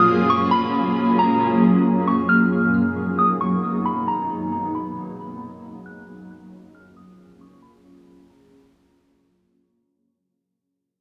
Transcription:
Already playing: ambient pad F#3 A#3 C#4 F4 G#4, synth bell D#6
0.30 synth bell C#6
0.51 synth bell B5
1.19 synth bell A#5
2.08 synth bell C#6
2.29 ambient pad F#3 B3 D#4, synth bell F6
3.19 synth bell D#6
3.41 synth bell C#6
3.85 synth bell B5
4.08 synth bell A#5
4.75 synth bell B5
5.86 ambient pad A#3 C#4 F4 G#4, synth bell F#6
6.75 synth bell F6
6.97 synth bell D#6
7.41 synth bell C#6
7.62 synth bell B5
8.30 synth bell A#5
9.19 synth bell C#6

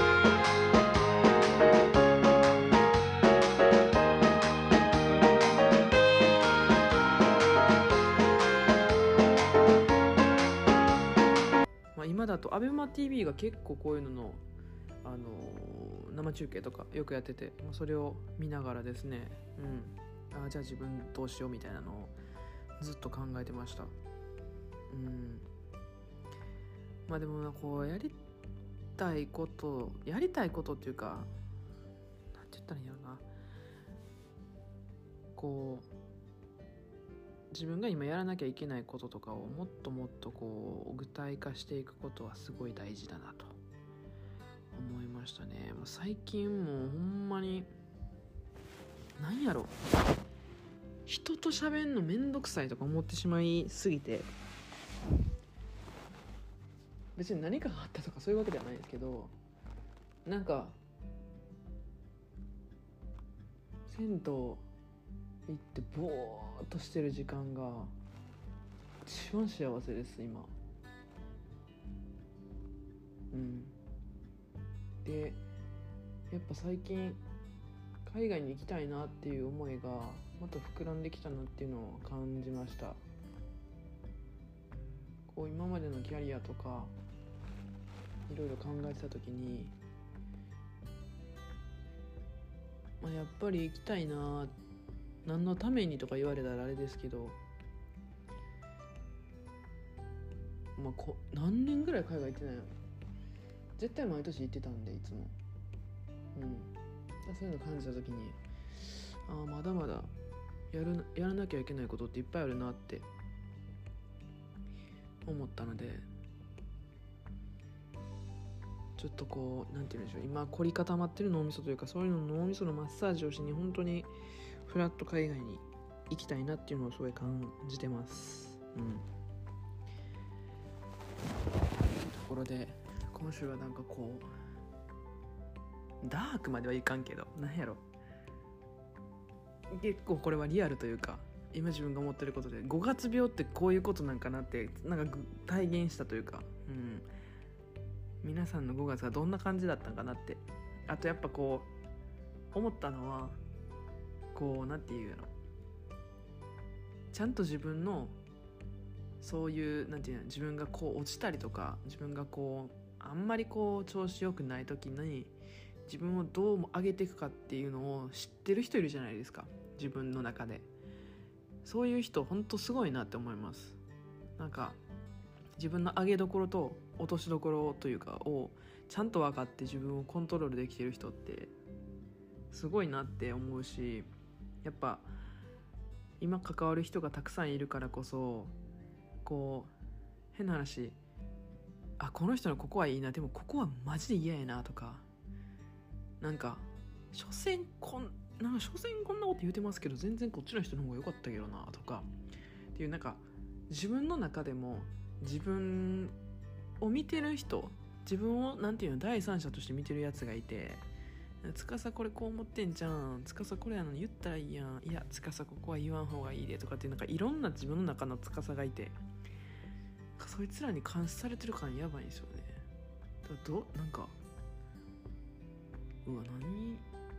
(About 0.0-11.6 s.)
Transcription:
Already playing: fingered electric bass F1, grand piano F4 G#4 C5, saxophone section F4 A#4, tonewheel organ G#4 C5 F5 C6
0.24 grand piano F4 G#4 C5, snare, ride, tambourine
0.36 saxophone section C4 F4 G#4
0.45 fingered electric bass G1, clap, ride, tambourine
0.73 fingered electric bass C2, grand piano F4 G#4 D#5, saxophone section G#4, kick, snare, ride, tambourine
0.94 fingered electric bass G#1, grand piano G#2, saxophone section C4 D#4 G#4, tonewheel organ G#4 F#5 A#5, kick, ride, tambourine
1.24 fingered electric bass A#1, grand piano A#3 D#4 F#4 G#4 C5, snare, ride, tambourine
1.43 fingered electric bass D2, clap, ride, tambourine
1.59 grand piano A#3 D#4 F#4 G#4 D#5
1.72 snare, ride, tambourine
1.93 fingered electric bass C#2, grand piano C#3 F4 G#4 C#5, tonewheel organ C#5 F5 C#6, kick, ride, tambourine
2.23 grand piano F4 G#4 C#5, snare, ride, tambourine
2.43 fingered electric bass G#1, clap, ride, tambourine
2.72 grand piano F4 G#4 A#4, kick, snare, ride, tambourine
2.93 fingered electric bass F#1, tonewheel organ A#4 F#5 G#5 E6, kick, ride, tambourine
3.23 fingered electric bass C#2, grand piano A#3 E4 F#4 G#4 C#5, snare, ride, tambourine
3.42 fingered electric bass C2, clap, ride, tambourine
3.59 grand piano A#3 E4 F#4 G#4 C#5
3.71 snare, ride, tambourine
3.92 fingered electric bass D#2, grand piano D#3 D#4 G#4 C5, tonewheel organ C5 D#5 D#6, kick, ride, tambourine
4.22 grand piano D#4 G#4 D#5, snare, ride, tambourine
4.42 fingered electric bass D#2, clap, ride, tambourine
4.71 grand piano D#4 G#4 D#5, kick, snare, ride, tambourine
4.91 fingered electric bass D#2, grand piano D#3, tonewheel organ A#4 G5 D#6, kick, ride, tambourine
5.08 clean electric guitar G3 D#4
5.21 fingered electric bass C#2, grand piano D#4 G4 A#4, clean electric guitar F4, snare, ride, tambourine
5.32 clean electric guitar A#3 G4
5.41 fingered electric bass A1, clap, ride, tambourine
5.58 grand piano D#4 G4 C#5
5.71 snare, ride, tambourine
5.92 fingered electric bass G#1, grand piano G#2 D#4 G#4 C5, saxophone section D#4 G#4 C5, tonewheel organ C5 G#5, kick, ride, tambourine
6.20 grand piano D#4 G#4 D#5, snare, ride, tambourine
6.41 fingered electric bass D#2, saxophone section A#4, clap, ride, tambourine
6.69 grand piano D#4 G#4 C5, saxophone section C5, kick, snare, ride, tambourine
6.90 fingered electric bass C2, grand piano C3, saxophone section D#4 E4 A#4, tonewheel organ A#4 D#5 C6, kick, ride, tambourine
7.19 fingered electric bass G#2, grand piano A#3 D#4 E4 G#4 C5, snare, ride, tambourine
7.40 fingered electric bass F#1, saxophone section D#4 E4 A#4, clap, ride, tambourine
7.56 grand piano A#3 D#4 E4 G#4 A#4
7.68 snare, ride, tambourine
7.89 fingered electric bass F1, saxophone section C4 F4 G#4, grand piano F4 G#4 C5, tonewheel organ G#4 C5 F5 C6, kick, ride, tambourine
8.18 grand piano F4 G#4 A#4, snare, ride, tambourine
8.39 fingered electric bass C2, saxophone section F4 G#4 C5, clap, ride, tambourine
8.68 grand piano F4 G#4 D#5, kick, snare, ride, tambourine
8.89 fingered electric bass F1, saxophone section C4 D#4 A4, tonewheel organ A4 D#5, kick, ride, tambourine
9.18 grand piano A3 C4 D#4 F4 C5, snare, ride, tambourine
9.38 fingered electric bass F#1, clap, ride, tambourine
9.54 grand piano A3 C4 D#4 F4 A4
9.67 snare, ride, tambourine
9.88 fingered electric bass F1, grand piano C#4 F4 A#4, tonewheel organ A#4 C#5 F5 C#6, kick, ride, tambourine
10.17 grand piano C#4 F4 C5, snare, ride, tambourine
10.38 fingered electric bass F2, clap, ride, tambourine
10.67 grand piano C#4 F4 G#4, kick, snare, ride, tambourine
10.87 fingered electric bass C#2, kick, ride, tambourine
11.16 fingered electric bass C2, grand piano C#4 F4 A#4, snare, ride, tambourine
11.36 fingered electric bass A#1, clap, ride, tambourine
11.52 grand piano C#4 F4 A#4

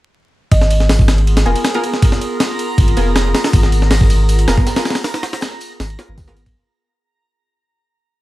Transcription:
0.52 sub bass G#1, ambient pad B3 F4 G#4 A#4, synth pluck D#5, synth texture A#5, kick, ride
0.61 snare
0.70 ride
0.80 snare
0.89 snare, open hi-hat
0.99 kick
1.08 snare, ride
1.18 ride
1.27 ride
1.37 snare, ride
1.46 sub bass F1, synth stab B3 F4 G#4 A#4, synth pluck G#5, ride
1.56 ride
1.65 snare, ride
1.74 synth stab B3 F4 G#4 A#4, ride
1.84 ride
1.94 snare
2.02 kick, ride
2.12 snare
2.21 ride
2.40 snare, ride
2.59 ride
2.78 sub bass G#1, kick, ride
2.88 ride
2.97 sub bass F1, synth stab B3 F4 G#4 A#4, ride
3.16 snare, ride
3.35 snare, open hi-hat
3.44 snare, open hi-hat
3.53 sub bass G#1, kick, ride, tambourine
3.63 snare
3.72 ride, tambourine
3.82 snare
3.90 snare, open hi-hat
4.01 kick, snare
4.10 ride, tambourine
4.29 ride, tambourine
4.38 closed hi-hat, ride
4.48 sub bass F1, synth stab B3 F4 G#4 A#4, snare, open hi-hat, tambourine
4.58 kick
4.67 snare, ride, tambourine
4.76 synth stab B3 F4 G#4 A#4, snare, open hi-hat
4.85 snare, open hi-hat, tambourine
4.90 snare, open hi-hat
4.95 snare, open hi-hat
5.04 snare, open hi-hat, tambourine
5.14 snare, open hi-hat
5.23 snare, open hi-hat, tambourine
5.33 snare, closed hi-hat, open hi-hat
5.41 snare, ride, tambourine
5.61 ride, tambourine
5.80 sub bass G#1, snare, open hi-hat, tambourine
5.90 ride
5.99 synth stab B3 F4 G#4 A#4, snare, open hi-hat, tambourine
6.09 sub bass G#1
6.18 kick, snare, ride, tambourine
6.27 synth stab B3 F4 G#4 A#4, snare, closed hi-hat
6.37 ride, tambourine
6.46 sub bass A#1, kick, ride

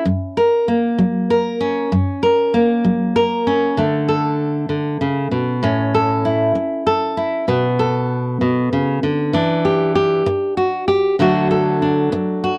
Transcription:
Already playing: nylon-string guitar C#4
0.05 nylon-string guitar F#2
0.37 nylon-string guitar A#4
0.68 nylon-string guitar A#3
0.98 nylon-string guitar F#3
1.30 nylon-string guitar A#4
1.61 nylon-string guitar C#4
1.92 nylon-string guitar F#2
2.23 nylon-string guitar A#4
2.54 nylon-string guitar A#3
2.85 nylon-string guitar F#3
3.16 nylon-string guitar A#4
3.47 nylon-string guitar C#4
3.77 nylon-string guitar D3 A3
4.08 nylon-string guitar A4
4.69 nylon-string guitar D3
5.01 nylon-string guitar C#3
5.31 nylon-string guitar B2
5.63 nylon-string guitar A2 C#4
5.95 nylon-string guitar A4
6.25 nylon-string guitar E4
6.55 muted nylon-string guitar stroke
6.87 nylon-string guitar A4
7.17 nylon-string guitar E4
7.48 nylon-string guitar B2 B3
7.79 nylon-string guitar A4
8.41 nylon-string guitar B2
8.73 nylon-string guitar C#3
9.03 nylon-string guitar D3
9.33 nylon-string guitar E3 D4
9.65 nylon-string guitar G4
9.95 nylon-string guitar G4
10.26 muted nylon-string guitar stroke
10.57 nylon-string guitar F#4
10.88 nylon-string guitar G4
11.19 nylon-string guitar D3 F#3 A3 D4 F#4
11.51 nylon-string guitar A4
11.82 nylon-string guitar D4
12.12 muted nylon-string guitar stroke
12.44 nylon-string guitar F#4

